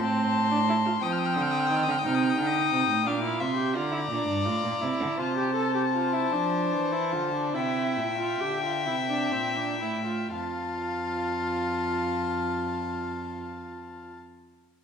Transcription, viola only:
0.00 0.50 C4 medium
0.51 0.58 D4 medium
0.69 0.75 E4 medium
0.85 0.92 F4 medium
1.02 2.02 C4 medium
2.04 3.04 D#4 medium
3.06 3.23 D4 medium
3.23 3.41 E4 medium
3.40 3.56 F4 medium
3.56 3.76 G4 medium
3.75 3.91 F4 medium
3.92 3.99 E4 medium
4.10 4.47 D4 medium
4.45 4.83 F4 medium
4.81 5.20 E4 medium
5.19 5.37 F4 medium
5.37 5.54 G4 medium
5.55 5.74 A4 medium
5.75 5.82 G4 medium
5.94 6.15 F4 medium
6.13 6.34 E4 medium
6.33 6.93 D4 medium
6.92 7.14 E4 medium
7.12 7.33 F4 medium
7.34 7.56 D4 medium
7.54 8.18 E4 medium
8.18 8.42 F4 medium
8.40 8.63 G4 medium
8.64 8.86 F4 medium
8.86 8.94 E4 medium
9.09 9.33 D4 medium
9.32 9.58 C4 medium
9.57 9.80 D4 medium
9.80 10.05 E4 medium
10.05 10.31 F4 medium
10.31 14.15 F4 medium

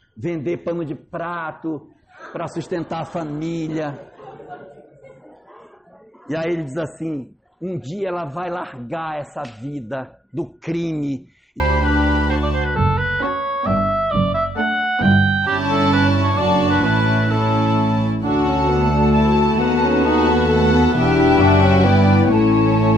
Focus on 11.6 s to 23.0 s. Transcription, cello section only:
11.60 12.54 D2 soft
12.76 13.13 F#2 soft
13.68 14.04 G2 medium
14.13 14.48 F#2 medium
15.02 15.37 G2 medium
15.47 16.33 G2 medium
16.38 16.84 F#2 medium
16.84 18.01 A2 soft
18.24 19.56 D2 soft
19.59 20.92 D#2 soft
20.95 21.39 E2 medium
21.40 21.85 F#2 medium
21.85 22.30 G2 medium
22.31 22.97 A2 soft

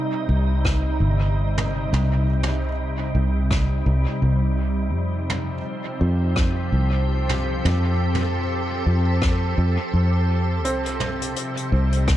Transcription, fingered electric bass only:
0.29 0.98 C2 medium
1.00 1.89 G1 medium
1.93 3.12 C2 medium
3.15 3.83 C2 medium
3.86 4.05 C2 loud
4.22 4.94 C2 medium
4.94 5.62 F2 medium
6.01 6.69 F2 medium
6.72 7.61 C2 medium
7.65 8.84 F2 medium
8.86 9.55 F2 medium
9.58 9.76 F2 medium
9.93 10.65 F2 medium
10.65 11.34 C2 medium
11.72 12.16 C2 medium

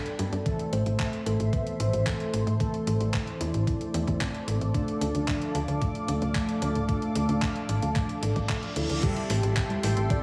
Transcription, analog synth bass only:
0.19 0.31 G2 medium
0.32 0.44 G2 medium
0.73 0.84 A1 medium
0.86 0.98 A1 medium
1.26 1.38 A1 medium
1.40 1.51 A1 medium
1.80 1.91 A1 medium
1.93 2.05 A1 medium
2.33 2.45 A1 medium
2.47 2.58 A2 medium
2.87 2.98 A1 medium
3.00 3.12 A1 medium
3.41 3.52 E2 medium
3.54 3.65 A1 medium
3.94 4.06 E2 medium
4.08 4.19 E2 medium
4.48 4.59 A1 medium
4.61 4.73 A1 medium
5.01 5.13 D2 medium
5.15 5.26 D2 medium
5.55 5.66 D2 medium
5.68 5.80 D2 medium
6.08 6.20 D2 medium
6.22 6.33 D2 medium
6.62 6.73 D2 medium
6.75 6.87 D1 medium
7.16 7.27 D2 medium
7.29 7.40 D2 medium
7.69 7.80 A1 medium
7.83 7.94 D2 medium
8.23 8.34 A1 medium
8.36 8.47 A1 medium
8.76 8.88 D2 medium
8.90 9.01 D2 medium
9.30 9.41 A1 medium
9.43 9.55 A1 medium
9.83 9.95 A1 medium
9.97 10.08 A1 medium

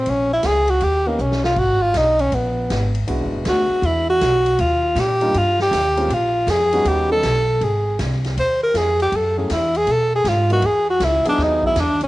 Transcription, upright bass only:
0.07 0.43 A#1 medium
0.44 0.80 C#2 medium
0.82 1.18 D#2 medium
1.19 1.55 B1 medium
1.56 1.93 G#1 medium
1.95 2.31 B1 medium
2.32 2.69 A#1 medium
2.70 3.07 G#1 medium
3.08 3.20 B1 medium
3.20 3.32 G#1 medium
3.33 3.45 E1 medium
3.46 3.69 D2 medium
3.70 muted upright bass stroke soft
3.82 4.19 E2 medium
4.21 4.58 B1 medium
4.59 4.95 D#2 medium
4.96 5.33 A#2 loud
5.34 5.71 G2 medium
5.71 6.08 D#2 medium
6.09 6.46 A#1 medium
6.47 6.84 F2 loud
6.85 7.22 D#2 medium
7.23 7.60 B1 medium
7.61 7.98 G#1 medium
7.99 8.35 C2 loud
8.37 8.73 D#2 medium
8.74 9.11 F2 medium
9.12 9.49 F#2 medium
9.50 9.87 E2 loud
9.87 10.24 B2 medium
10.24 10.61 G#2 medium
10.62 10.99 E2 medium
11.00 11.23 C#2 loud
11.38 11.75 D#2 medium
11.76 11.89 E2 medium
11.89 12.01 D#2 medium
12.02 12.08 B1 medium

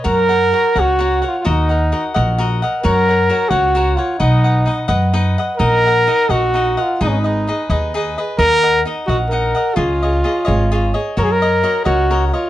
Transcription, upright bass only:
0.05 0.51 F#2 medium
0.75 1.21 C#2 medium
1.46 1.92 D#2 medium
2.16 2.61 A#1 loud
2.85 3.29 F#2 loud
3.51 3.96 C#2 medium
4.20 4.66 B1 medium
4.89 5.35 F#2 medium
5.60 6.06 A#1 medium
6.29 6.75 A#1 medium
7.01 7.46 G#1 medium
7.70 8.15 D#2 loud
8.38 8.83 D#2 loud
9.08 9.53 A#1 medium
9.77 10.22 C#2 loud
10.48 10.93 G#1 medium
11.17 11.62 F#2 medium
11.86 12.31 C#2 medium

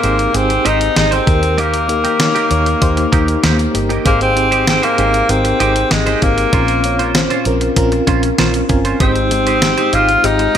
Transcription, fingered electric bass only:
0.04 0.26 G#1 medium
0.34 0.57 G#1 medium
0.65 0.88 G#1 medium
0.96 1.19 G#1 medium
1.27 2.05 D#2 medium
2.51 2.73 D#2 medium
2.82 3.04 D#2 medium
3.13 3.35 D#2 loud
3.44 3.66 D#2 medium
3.75 3.97 G1 medium
4.06 4.79 G#1 medium
4.98 5.21 G#1 medium
5.29 5.52 G#1 loud
5.60 5.82 G#1 medium
5.91 6.13 G#1 medium
6.22 6.44 G#1 medium
6.53 7.26 A#1 medium
7.46 7.68 A#1 medium
7.77 7.99 A#1 medium
8.07 8.30 A#1 medium
8.39 8.61 A#1 medium
8.70 8.92 G1 medium
9.00 9.74 G#1 loud
9.93 10.15 G#1 medium
10.24 10.46 G#1 loud

